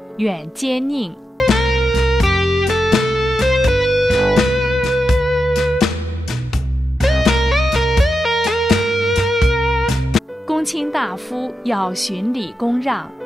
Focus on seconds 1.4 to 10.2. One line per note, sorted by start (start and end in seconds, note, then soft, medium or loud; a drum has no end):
1.47 1.91 C2 medium
1.47 2.18 A#4 medium
1.47 snare loud
1.47 closed hi-hat medium
1.94 2.18 C2 medium
1.94 snare soft
1.94 closed hi-hat soft
2.20 2.88 F1 medium
2.20 2.65 G4 medium
2.20 kick medium
2.20 closed hi-hat medium
2.67 3.42 A4 medium
2.67 snare soft
2.67 closed hi-hat medium
2.92 3.36 C2 medium
2.92 snare loud
2.92 closed hi-hat medium
3.39 3.63 C2 medium
3.39 3.67 C5 medium
3.39 snare soft
3.39 closed hi-hat medium
3.64 4.08 G1 medium
3.64 kick medium
3.64 closed hi-hat medium
3.68 5.79 B4 medium
4.10 4.34 G1 medium
4.10 snare soft
4.10 closed hi-hat soft
4.36 4.80 C2 medium
4.36 snare loud
4.36 closed hi-hat medium
4.83 5.07 C2 medium
4.83 snare soft
4.83 closed hi-hat soft
5.09 5.77 D2 medium
5.09 kick loud
5.09 closed hi-hat medium
5.56 snare soft
5.56 closed hi-hat medium
5.81 6.25 E2 medium
5.81 snare medium
5.81 closed hi-hat medium
6.28 6.52 B1 medium
6.28 snare soft
6.28 closed hi-hat medium
6.53 6.97 C2 medium
6.53 kick medium
6.53 closed hi-hat medium
7.00 7.24 C2 loud
7.00 7.26 D#5 medium
7.00 snare soft
7.00 closed hi-hat medium
7.25 7.69 C2 medium
7.25 7.50 A#4 medium
7.25 snare loud
7.25 closed hi-hat medium
7.51 7.74 D#5 medium
7.72 7.96 C2 medium
7.72 7.98 A#4 medium
7.72 snare soft
7.72 closed hi-hat medium
7.97 8.66 E2 medium
7.97 8.22 D#5 medium
7.97 kick loud
7.97 closed hi-hat medium
8.25 8.47 A#4 medium
8.44 9.87 A#4 medium
8.44 snare soft
8.44 closed hi-hat soft
8.70 9.13 G2 medium
8.70 snare loud
8.70 closed hi-hat medium
9.16 9.40 G2 medium
9.16 snare soft
9.16 closed hi-hat medium
9.42 9.85 C2 medium
9.42 kick medium
9.42 closed hi-hat medium
9.88 10.12 C2 loud
9.88 snare soft
9.88 closed hi-hat medium
10.14 10.19 F2 medium
10.14 snare loud
10.14 closed hi-hat medium